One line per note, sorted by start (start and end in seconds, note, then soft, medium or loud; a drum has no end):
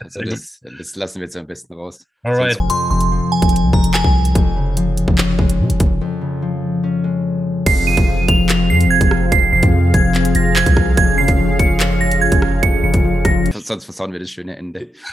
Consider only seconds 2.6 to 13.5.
2.60 2.89 C3 medium
2.60 2.96 F3 medium
2.60 3.72 G#3 medium
2.60 3.52 C4 medium
2.70 4.34 F2 medium
2.70 2.88 C6 loud
2.70 closed hi-hat medium
2.90 3.20 F1 loud
2.90 4.40 C3 medium
2.90 3.29 C6 medium
3.01 closed hi-hat medium
3.11 4.40 F3 medium
3.32 3.71 G#5 medium
3.42 3.64 F1 loud
3.42 kick medium
3.42 closed hi-hat medium
3.49 4.62 C4 medium
3.49 closed hi-hat medium
3.56 closed hi-hat medium
3.63 3.73 C2 loud
3.73 4.03 F1 loud
3.73 4.40 G#3 medium
3.73 3.91 A#5 medium
3.73 kick loud
3.84 closed hi-hat medium
3.94 4.33 G#5 medium
3.94 clap loud
4.04 4.34 C2 loud
4.04 kick loud
4.25 closed hi-hat medium
4.35 5.05 F1 loud
4.35 6.00 F2 medium
4.35 kick loud
4.35 closed hi-hat medium
4.56 6.20 C#3 medium
4.77 6.27 F3 medium
4.77 closed hi-hat medium
4.97 closed hi-hat medium
5.08 5.38 F1 medium
5.08 kick medium
5.18 6.83 C#4 medium
5.18 clap loud
5.39 5.61 F1 loud
5.39 7.03 G#3 medium
5.39 kick medium
5.49 closed hi-hat medium
5.60 5.71 C3 loud
5.70 5.80 F1 medium
5.70 closed hi-hat medium
5.80 6.00 F1 loud
5.80 kick loud
5.80 closed hi-hat medium
6.01 7.65 F2 medium
6.21 7.71 C#3 medium
6.42 7.71 F3 medium
6.84 7.93 C#4 medium
7.04 7.71 G#3 medium
7.66 7.96 F1 loud
7.66 9.31 F2 loud
7.66 10.94 C4 medium
7.66 13.51 F4 medium
7.66 13.51 G#4 medium
7.66 13.51 F5 medium
7.66 7.84 C7 loud
7.66 kick loud
7.66 closed hi-hat medium
7.66 crash loud
7.87 9.51 C3 medium
7.87 8.26 D#7 medium
7.97 8.27 F1 loud
7.97 kick loud
7.97 closed hi-hat medium
8.08 9.58 F3 medium
8.28 8.71 F1 loud
8.28 8.67 F7 medium
8.28 kick loud
8.28 closed hi-hat medium
8.49 10.14 C4 medium
8.49 clap loud
8.49 closed hi-hat medium
8.70 8.87 F2 loud
8.70 10.34 G#3 medium
8.70 8.88 C7 medium
8.81 closed hi-hat medium
8.85 9.00 F1 loud
8.90 9.29 G#6 loud
9.01 9.31 F1 loud
9.01 kick loud
9.01 closed hi-hat medium
9.11 cross-stick loud
9.32 9.52 F1 loud
9.32 10.96 F2 medium
9.32 9.50 C7 loud
9.32 kick loud
9.32 closed hi-hat medium
9.52 9.62 F1 loud
9.52 11.02 C3 medium
9.52 9.92 C7 medium
9.63 9.93 F2 loud
9.63 kick loud
9.63 closed hi-hat medium
9.73 11.02 F3 medium
9.94 10.34 F1 loud
9.94 10.33 G#6 medium
9.94 kick loud
9.94 closed hi-hat medium
10.14 11.24 C4 medium
10.14 clap medium
10.14 closed hi-hat soft
10.25 closed hi-hat medium
10.35 10.65 F1 loud
10.35 11.02 G#3 medium
10.35 10.53 A#6 medium
10.35 closed hi-hat medium
10.56 10.95 G#6 medium
10.56 clap loud
10.66 10.96 C2 loud
10.66 kick loud
10.66 closed hi-hat medium
10.77 kick loud
10.77 cross-stick loud
10.97 11.27 F1 loud
10.97 12.62 F2 medium
10.97 13.51 C#4 medium
10.97 11.15 G#6 loud
10.97 kick loud
10.97 closed hi-hat medium
11.18 12.82 C#3 medium
11.18 11.57 C7 medium
11.28 11.51 F1 loud
11.28 kick loud
11.28 closed hi-hat medium
11.39 12.89 F3 medium
11.49 11.59 F#1 loud
11.59 12.29 F1 loud
11.59 11.98 C#7 medium
11.59 kick loud
11.59 closed hi-hat medium
11.80 13.45 C#4 medium
11.80 clap loud
11.80 closed hi-hat medium
12.01 13.51 G#3 medium
12.01 12.19 A#6 medium
12.11 closed hi-hat medium
12.21 12.60 G#6 medium
12.32 12.62 F1 loud
12.32 kick loud
12.32 closed hi-hat medium
12.42 cross-stick loud
12.63 12.83 F1 loud
12.63 13.51 F2 medium
12.63 12.81 C#7 loud
12.63 kick loud
12.63 closed hi-hat medium
12.83 12.93 F1 loud
12.83 13.51 C#3 medium
12.83 13.23 C#7 medium
12.94 13.24 F1 loud
12.94 kick loud
12.94 closed hi-hat medium
13.04 13.51 F3 medium
13.25 13.51 F1 loud
13.25 13.51 A#6 medium
13.25 kick loud
13.25 cross-stick medium
13.25 closed hi-hat medium
13.45 13.51 C#4 medium
13.45 closed hi-hat soft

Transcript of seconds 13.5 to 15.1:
Sonst, sonst versauen wir das schöne Ende.